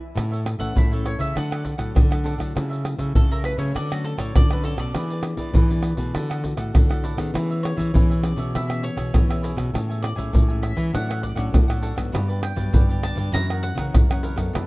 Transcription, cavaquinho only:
0.15 E4 A4 C#5 E5
0.31 A4 C#5 E5
0.45 muted cavaquinho stroke
0.59 A4 C#5 E5
0.76 E4 A4 C#5 E5
0.92 A4 C#5 E5
1.19 A4 C#5 E5
1.35 D4 A4 D5 F#5
1.51 A4 D5 F#5
1.65 muted cavaquinho stroke
1.78 A4 D5 F#5
2.11 A4 D5 F#5
2.24 D4 A4 D5 F#5
2.38 A4 D5 F#5
2.55 F#4 A4 C#5 E5
2.70 A4 C#5 E5
2.84 muted cavaquinho stroke
2.99 A4 C#5 E5
3.15 F#4 A4 C#5 E5
3.31 A4 C#5 E5
3.58 A4 C#5 E5
3.74 F#4 A4 C#5 D5
3.90 A4 C#5 D5
4.04 muted cavaquinho stroke
4.18 A4 C#5 D5
4.50 A4 C#5 D5
4.64 F#4 A4 C#5 D5
4.78 A4 C#5 D5
4.96 E4 G#4 B4 D5
5.11 G#4 B4 D5
5.24 muted cavaquinho stroke
5.38 G#4 B4 D5
5.55 E4 G#4 B4 D5
5.70 G#4 B4 D5
5.98 G#4 B4 D5
6.13 E4 A4 D5 F#5
6.30 A4 D5 F#5
6.43 muted cavaquinho stroke
6.57 A4 D5 F#5
6.89 A4 D5 F#5
7.04 E4 A4 D5 F#5
7.18 A4 D5 F#5
7.35 E4 G#4 C#5 E5
7.50 G#4 C#5 E5
7.63 muted cavaquinho stroke
7.77 G#4 C#5 E5
7.94 E4 G#4 C#5 E5
8.10 G#4 C#5 E5
8.38 G#4 C#5 E5
8.55 E4 G#4 C#5 E5
8.70 G#4 C#5 E5
8.83 muted cavaquinho stroke
8.97 G#4 C#5 E5
9.30 G#4 C#5 E5
9.42 E4 G#4 C#5 E5
9.58 G#4 C#5 E5
9.74 A4 C#5 E5 G#5
9.89 C#5 E5 G#5
10.02 muted cavaquinho stroke
10.16 C#5 E5 G#5
10.32 A4 C#5 E5 G#5
10.48 C#5 E5 G#5
10.77 C#5 E5 G#5
10.93 D4 A4 C#5 F#5
11.09 A4 C#5 F#5
11.22 muted cavaquinho stroke
11.36 A4 C#5 F#5
11.68 A4 C#5 F#5
11.82 D4 A4 C#5 F#5
11.96 A4 C#5 F#5
12.12 F#4 G4 B4 D5
12.28 G4 B4 D5
12.42 muted cavaquinho stroke
12.56 G4 B4 D5
12.73 F#4 G4 B4 D5
12.89 G4 B4 D5
13.17 G4 B4 D5
13.33 E4 A#4 C#5 F#5
13.50 A#4 C#5 F#5
13.64 muted cavaquinho stroke
13.78 A#4 C#5 F#5
14.11 A#4 C#5 F#5
14.23 E4 A#4 C#5 F#5
14.37 A#4 C#5 F#5
14.53 D4 A4 B4 D5

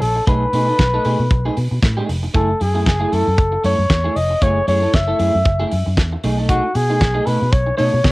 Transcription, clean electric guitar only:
0.02 muted clean electric guitar stroke
0.16 muted clean electric guitar stroke
0.27 A3 D#4 G#4
0.53 A3 D#4 G#4
0.68 A3 D#4 A4
0.79 muted clean electric guitar stroke
0.94 A3 D#4 A4
1.05 A3 D#4 G#4
1.19 muted clean electric guitar stroke
1.31 muted clean electric guitar stroke
1.45 A3 D#4 G#4
1.57 muted clean electric guitar stroke
1.71 muted clean electric guitar stroke
1.83 muted clean electric guitar stroke
1.97 A3 D#4 G#4
2.09 muted clean electric guitar stroke
2.23 muted clean electric guitar stroke
2.34 A3 E4 G#4
2.49 muted clean electric guitar stroke
2.60 muted clean electric guitar stroke
2.74 A3 E4 G#4
2.86 muted clean electric guitar stroke
3.00 A3 E4 G#4
3.12 A3 E4 A4
3.27 muted clean electric guitar stroke
3.38 muted clean electric guitar stroke
3.52 muted clean electric guitar stroke
3.64 A3 E4 A4
3.79 muted clean electric guitar stroke
3.90 muted clean electric guitar stroke
4.04 A3 E4 G#4
4.16 muted clean electric guitar stroke
4.30 muted clean electric guitar stroke
4.42 A3 E4 G#4
4.67 A3 E4 G#4
4.82 A3 E4 A4
4.93 muted clean electric guitar stroke
5.08 A3 E4 A4
5.19 A3 E4 G#4
5.34 muted clean electric guitar stroke
5.45 muted clean electric guitar stroke
5.60 A3 E4 G#4
5.72 muted clean electric guitar stroke
5.86 muted clean electric guitar stroke
5.98 muted clean electric guitar stroke
6.13 muted clean electric guitar stroke
6.24 A3 D#4 G#4
6.38 A3 D#4 A4
6.49 A3 D#4 G#4
6.64 muted clean electric guitar stroke
6.75 muted clean electric guitar stroke
6.90 A3 D#4 G#4
7.01 muted clean electric guitar stroke
7.14 A3 D#4 G#4
7.26 A3 D#4 A4
7.41 muted clean electric guitar stroke
7.52 muted clean electric guitar stroke
7.67 muted clean electric guitar stroke
7.77 A3 D#4 A4
7.93 muted clean electric guitar stroke
8.04 muted clean electric guitar stroke

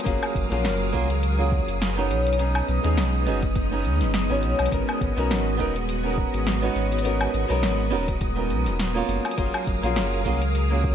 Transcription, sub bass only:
0.06 F#1
0.35 F#1
0.51 A#1
0.65 F#1
0.94 C#2
1.68 F#1
2.10 B1
2.68 B1
2.84 D#2
2.97 B1
3.26 F#1
3.85 D#2
4.01 F#1
4.31 G#1
4.44 B1
4.59 B1
4.72 G#1
5.01 G#1
5.17 B1
5.30 G#1
5.59 D#1
6.34 G#1
6.75 G#1
7.34 G#1
7.50 B1
7.62 G#1
7.91 D#1
8.50 B1
8.66 D#1
9.08 F#1
9.38 F#1
9.67 F#1
9.83 A#1
9.96 F#1
10.26 C#2

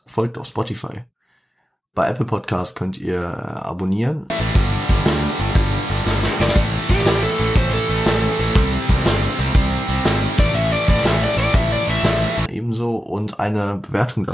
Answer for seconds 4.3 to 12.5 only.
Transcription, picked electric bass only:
4.40 A1
4.55 G1
4.89 G1
5.05 D2
5.39 G1
5.55 G1
5.90 G1
6.06 G1
6.40 G1
6.56 A1
6.90 A1
7.05 A1
7.39 A1
7.55 A1
7.89 A1
8.06 A1
8.39 A1
8.56 C2
8.89 C2
9.06 G1
9.39 C2
9.55 C2
9.89 C2
10.05 G#1
10.39 A1
10.54 A1
10.89 A1
11.04 A1
11.37 A1
11.54 A1
11.88 A1
12.03 A1
12.38 A1

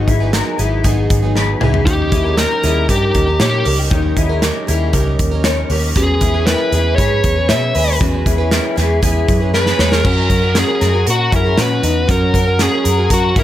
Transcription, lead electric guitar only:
1.86 G4
2.38 A#4
2.90 G4
3.42 G4
5.97 G#4
6.46 B4
6.96 C#5
7.49 E5
9.55 B4
9.93 A#4
10.06 A#4
10.59 G#4
11.10 F#4
11.36 A#4
11.62 B4
12.11 A#4
12.62 G#4
13.14 F#4
13.39 A#4

